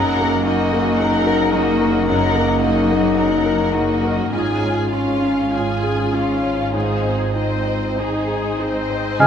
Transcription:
Already playing: F#1 F#2 F#3 A#3 D#4 A#4 F#5
0.20 A#3
0.44 A#3 D#4 F#4 D#5
0.73 A#3
0.97 F#3 D#4 A#4 F#5
1.27 A#4
1.52 A#3 D#4 F#4 D#5
1.81 A#4
2.06 F#2 F#3 A#4 F#5
2.35 A#3
2.62 A#3 D#4 F#4 D#5
2.92 A#3
3.17 F#3 D#4 A#4 F#5
3.46 A#4
3.73 A#3 D#4 F#4 D#5
4.04 A#4
4.31 G#1 G#2 C#4 F4 G#4 G#5
4.63 C#4
4.92 C#4 F4 F5
5.22 C#4
5.52 F4 G#4 G#5
5.83 G#4
6.13 C#4 F4 F5
6.43 C#5
6.73 G#2 C4 D#4 G#4 C5
7.04 C4
7.35 C4 D#4 C5 D#5
7.66 C4
7.96 D#4 G#4 C5
8.27 G#4
8.59 C4 D#4 C5 D#5
8.90 C5
9.19 C#2 C#3 G#3 F4 G#4 F5 G#5

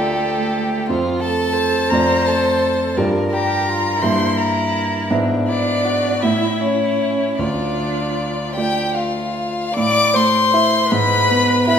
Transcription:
Already playing: D2 A3 F4 G4 A4 D5
0.89 F2 A3 F4 C5
1.20 A4 A5
1.53 C5
1.89 F2 A3 F4 A#4 D5 A#5
2.25 A4 A5
2.97 G2 G3 F4 A#4 D5
3.32 G4 A#4 A#5
3.69 F4
4.01 G2 A#3 E4 C5 E5 C6
4.37 A#4 A#5
5.10 G#2 B3 D4 E4 E5
5.46 D4 E4 D5
5.85 F#4
6.20 A2 A3 E4 E5
6.60 C#4 C#5
7.39 D2 D4 F4 D5
8.55 A3 F4 G4 D5 G5
8.94 F4 F5
9.74 A2 D5 D6
10.14 A3 C5 C6
10.54 E4 E5
10.88 G#2 B4 B5
11.30 B3
11.67 E4 B4 E5 B5

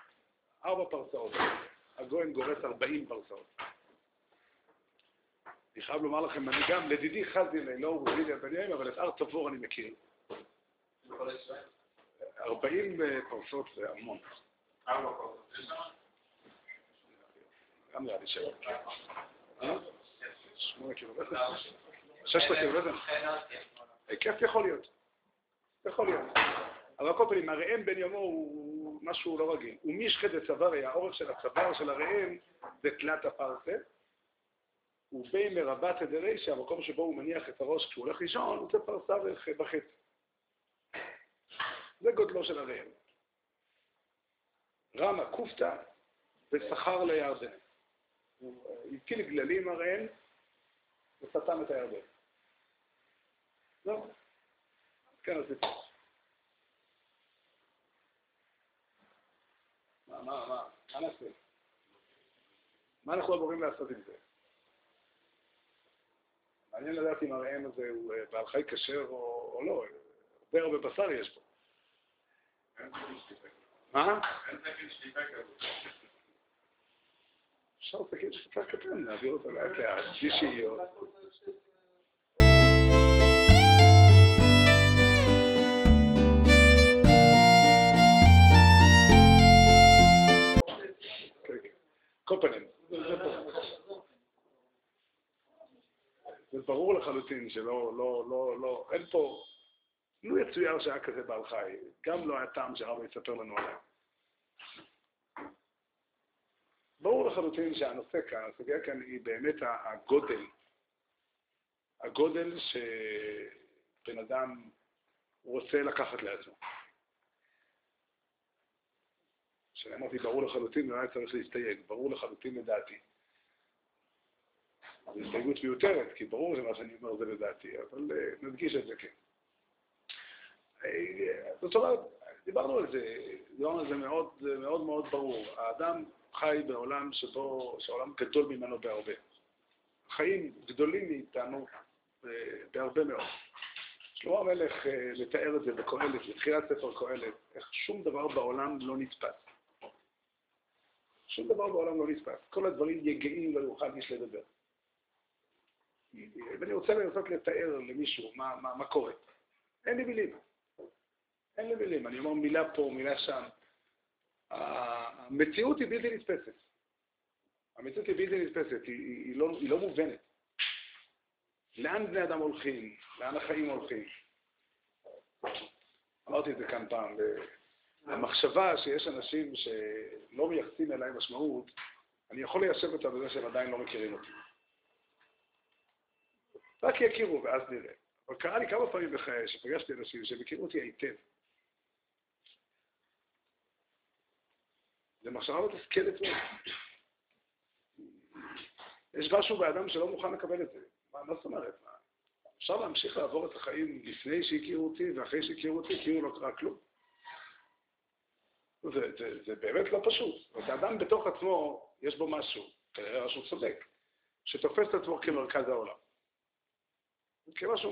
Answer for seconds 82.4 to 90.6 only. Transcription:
Already playing: C2 C3 G3 C4 E4 A4 E5
82.61 C4 E4 A4
82.89 G3 C4 A4 C5
82.93 E4
83.20 C4 E4 A4 E5
83.48 G2 G5
83.78 C4 E4 A4 F5
84.07 G3 C4 E4 A4 E5
84.38 G1 G2 D3 G3 B3 D4 B4 E5
84.67 D5
84.96 B3 D4 B4 D5
85.00 G3
85.25 G3 B3 D4 B4
85.56 G3 B3 D4 B4
85.85 D2
86.16 G3 B3 D4 B4
86.44 G3 B3 D4 B4
86.48 D5
86.77 D5
87.04 A#1 A#2 D3 F3 A#3 D4 A#4 F5
87.33 F3 A#3 D4 A#4
87.62 F3 A#3 D4 A#4
87.92 F3 A#3 D4 A#4 F5
88.22 F2 G5
88.50 F3 A#3 D4 A#4
88.54 A5
88.80 F3 A#3 D4 A#4 A#5
89.09 F1 F3 C4 F4 A4 G5
89.39 F5
89.67 C4 F4 A4
89.98 F3 C4 F4 A4
90.28 C4 F4 A4 D5
90.56 C2 C5

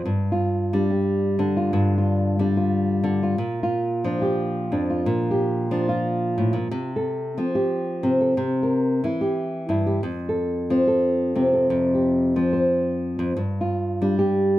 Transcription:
0.05 G2
0.32 F4
0.73 G3 D4
0.90 G4
1.39 D3 D4
1.57 F4
1.73 G2
1.98 F4
2.39 G3 D4
2.57 F4
3.04 D3 D4
3.23 F4
3.38 A#2
3.63 F4
4.04 F3 D4
4.22 G4
4.72 F2 D4
4.90 F4
5.06 A#2
5.31 G4
5.71 F3 D4
5.89 F4
6.38 A2
6.53 A#2
6.71 C3
6.96 A4
7.38 F3 C4
7.55 G4
8.03 C3 C4
8.21 A4
8.37 C3
8.63 A#4
9.04 E3 E4
9.21 G4
9.69 G2 E4
9.86 G4
10.03 F2
10.29 A4
10.70 F3 C4
10.88 A4
11.36 C3 C4
11.53 A4
11.70 F2
11.94 G4
12.36 F3 C4
12.53 C5
13.19 F2
13.37 G2
13.61 F4
14.02 G3 D4
14.19 G4

